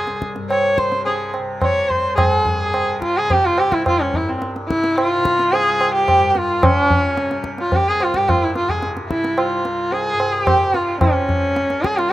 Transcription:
Already playing: C2 G2 C3 G#4
0.07 tabla te
0.22 tabla ke
0.36 G2, tabla te
0.50 C#5, tabla na
0.77 C5, tabla ke
0.88 C3, tabla te
1.05 G#4, tabla tin
1.34 tabla na
1.38 C3
1.61 C#5, tabla na, tabla ge
1.88 C2 C5, tabla ge
2.16 G2 G#4, tabla na, tabla ge
2.46 tabla ge
2.70 C3
2.74 tabla na
3.02 F4, tabla ke
3.17 C3 G#4
3.30 G4, tabla tin, tabla ge
3.45 F4
3.58 G4, tabla na
3.70 C2 E4, tabla ke
3.86 F4, tabla na, tabla ge
4.01 C#4
4.14 E4, tabla ge
4.19 G2
4.29 C4
4.42 tabla te
4.56 tabla te
4.69 C3 E4, tabla ke
4.84 tabla te
4.96 F4, tabla na
5.18 C3
5.25 tabla ke
5.39 tabla te
5.53 G#4, tabla tin
5.67 C2
5.81 tabla na
5.95 G4
6.08 tabla na, tabla ge
6.17 G2
6.30 G4
6.35 F4, tabla te
6.63 C3 C#4, tabla na, tabla ge
6.91 tabla ge
7.17 C3, tabla te
7.31 tabla te
7.44 tabla ke
7.58 F4, tabla te
7.66 C2
7.72 G4, tabla tin, tabla ge
7.89 G#4
8.00 F4, tabla na
8.14 G2 G4, tabla ke
8.29 F4, tabla na, tabla ge
8.43 E4
8.55 F4, tabla te
8.65 C3, tabla ge
8.69 G#4
8.83 tabla te
8.97 tabla te
9.09 E4, tabla ke
9.15 C3
9.24 tabla te
9.38 F4, tabla na
9.64 C2, tabla te
9.92 G#4, tabla tin
10.13 G2
10.20 tabla na
10.33 G4
10.47 tabla na, tabla ge
10.63 C3
10.74 F4, tabla te
11.01 C#4, tabla na, tabla ge
11.13 C3
11.29 tabla ge
11.56 tabla te
11.62 C2
11.70 tabla te
11.83 G#4, tabla ke
11.97 F4, tabla te

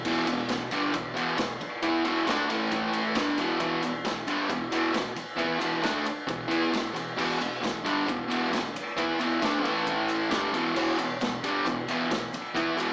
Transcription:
0.05 E2 B2 E3, kick, crash, shaker
0.27 E2 B2, ride, shaker
0.39 shaker
0.49 E2 B2, kick, snare, ride, shaker
0.71 G2 D3 G3, ride, shaker
0.82 shaker
0.93 E2 B2, kick, ride, shaker
1.14 E2 B2 E3, ride, shaker
1.28 shaker
1.37 E2 B2, kick, snare, ride, shaker
1.60 muted distorted electric guitar stroke, ride
1.82 E3 B3 E4, kick, ride, shaker
1.94 shaker
2.05 E2 B2 E3, ride, shaker
2.17 shaker
2.27 D3 A3 D4, kick, snare, ride, shaker
2.49 A2 E3 A3, ride, shaker
2.72 kick, ride, shaker
2.93 ride, shaker
3.04 shaker
3.15 G2 D3 G3, kick, snare, ride, shaker
3.27 shaker
3.38 E2 B2 E3, ride, shaker
3.49 shaker
3.60 E2 B2 E3, kick, ride, shaker
3.82 E2 B2, ride, shaker
4.05 E2 B2, kick, snare, ride, shaker
4.27 G2 D3 G3, ride, shaker
4.49 E2 B2, kick, ride, shaker
4.71 E2 B2 E3, ride, shaker
4.84 shaker
4.93 E2 B2, kick, snare, ride, shaker
5.16 muted distorted electric guitar stroke, ride, shaker
5.28 shaker
5.37 E3 B3 E4, kick, ride, shaker
5.59 E2 B2 E3, ride, shaker
5.71 shaker
5.82 D3 A3 D4, kick, snare, ride, shaker
6.05 muted distorted electric guitar stroke, ride, shaker
6.27 E2 B2, kick, ride, shaker
6.48 E3 B3 E4, ride, shaker
6.62 shaker
6.71 E2 B2, kick, ride, shaker
6.76 snare
6.94 E2 B2, ride, shaker
7.17 E2 B2 E3, kick, crash, shaker
7.39 E2 B2, ride, shaker
7.52 shaker
7.61 E2 B2, kick, ride, shaker
7.65 snare
7.84 G2 D3 G3, ride, shaker
8.07 E2 B2, kick, ride, shaker
8.28 E2 B2 E3, ride, shaker
8.42 shaker
8.52 E2 B2, kick, snare, ride, shaker
8.74 muted distorted electric guitar stroke, ride, shaker
8.97 E3 B3 E4, kick, ride, shaker
9.19 E2 B2 E3, ride, shaker
9.31 shaker
9.41 D3 A3 D4, kick, snare, ride, shaker
9.63 A2 E3 A3, ride
9.76 shaker
9.86 kick, ride, shaker
10.08 ride, shaker
10.29 G2 D3 G3, kick, snare, ride, shaker
10.53 E2 B2 E3, ride, shaker
10.66 shaker
10.75 E2 B2 E3, kick, crash, shaker
10.99 E2 B2, ride, shaker
11.20 E2 B2, kick, snare, ride, shaker
11.43 G2 D3 G3, ride, shaker
11.66 E2 B2, kick, ride, shaker
11.88 E2 B2 E3, ride, shaker
12.00 shaker
12.11 E2 B2, kick, snare, ride, shaker
12.33 muted distorted electric guitar stroke, ride, shaker
12.45 shaker
12.54 E3 B3 E4, kick, ride, shaker
12.77 E2 B2 E3, ride, shaker

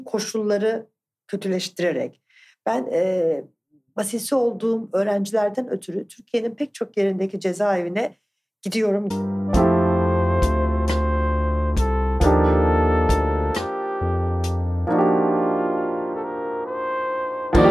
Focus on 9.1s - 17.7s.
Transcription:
Already playing: G2 G3 C4 E4 F4 G4 A#4
9.10 closed hi-hat
9.48 D5
9.53 F2 F3 A3 C4 E4 C5, kick, closed hi-hat
9.58 G4
10.42 D2, kick, closed hi-hat
10.88 C5, cross-stick, closed hi-hat
11.77 C2 A4, kick, closed hi-hat
12.20 D#2 F3 A#3 D4 D#4, kick, closed hi-hat
12.24 G4 A4
13.09 D2, kick, closed hi-hat
13.54 F2 G4, cross-stick, closed hi-hat
14.01 F2
14.44 closed hi-hat
14.87 F3 A#3 D4 D#4 F4
14.92 F#4
14.98 G4
16.15 A4
16.24 A#4
16.67 C5
17.53 D#2 F3 G3 A#3 D#4 F4, kick, crash
17.58 F#4 D5
17.64 G4

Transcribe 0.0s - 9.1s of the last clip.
koşulları kötüleştirerek ben e, vasisi olduğum öğrencilerden ötürü Türkiye'nin pek çok yerindeki cezaevine Gidiyorum